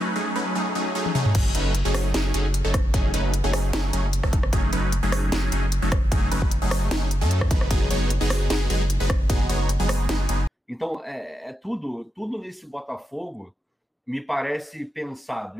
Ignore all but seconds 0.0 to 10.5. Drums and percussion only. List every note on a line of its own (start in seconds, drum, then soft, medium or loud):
1.06 high tom medium
1.15 mid tom medium
1.25 mid tom medium
1.35 kick loud
1.35 closed hi-hat medium
1.35 crash loud
1.55 closed hi-hat medium
1.75 closed hi-hat medium
1.94 cross-stick medium
1.94 open hi-hat medium
2.14 snare loud
2.14 closed hi-hat medium
2.34 closed hi-hat medium
2.54 closed hi-hat medium
2.74 kick loud
2.74 cross-stick medium
2.74 closed hi-hat medium
2.94 kick loud
2.94 closed hi-hat medium
3.14 closed hi-hat medium
3.34 closed hi-hat medium
3.53 cross-stick medium
3.53 open hi-hat medium
3.73 snare loud
3.73 closed hi-hat medium
3.93 closed hi-hat medium
4.13 closed hi-hat medium
4.23 kick medium
4.23 cross-stick medium
4.33 kick loud
4.33 closed hi-hat medium
4.43 cross-stick medium
4.53 kick loud
4.53 closed hi-hat medium
4.73 closed hi-hat medium
4.92 closed hi-hat medium
5.12 cross-stick medium
5.12 open hi-hat medium
5.32 snare loud
5.32 closed hi-hat medium
5.52 closed hi-hat medium
5.72 closed hi-hat medium
5.92 kick loud
5.92 cross-stick medium
5.92 closed hi-hat medium
6.12 kick loud
6.12 closed hi-hat medium
6.32 closed hi-hat medium
6.42 kick medium
6.51 closed hi-hat medium
6.71 cross-stick medium
6.71 open hi-hat medium
6.91 snare loud
6.91 closed hi-hat medium
7.11 closed hi-hat medium
7.31 closed hi-hat medium
7.41 kick medium
7.41 cross-stick medium
7.51 kick loud
7.51 closed hi-hat medium
7.61 cross-stick medium
7.71 kick loud
7.71 closed hi-hat medium
7.71 ride soft
7.91 closed hi-hat medium
8.10 closed hi-hat medium
8.30 cross-stick medium
8.30 open hi-hat medium
8.50 snare loud
8.50 closed hi-hat medium
8.50 ride soft
8.70 closed hi-hat medium
8.90 closed hi-hat medium
9.10 kick loud
9.10 cross-stick medium
9.10 closed hi-hat medium
9.30 kick loud
9.30 closed hi-hat medium
9.30 ride soft
9.49 closed hi-hat medium
9.69 closed hi-hat medium
9.89 cross-stick medium
9.89 open hi-hat loud
10.09 snare loud
10.09 closed hi-hat medium
10.09 ride soft
10.29 closed hi-hat medium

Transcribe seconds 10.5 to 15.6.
Então, é, é tudo, tudo nesse Botafogo me parece pensado.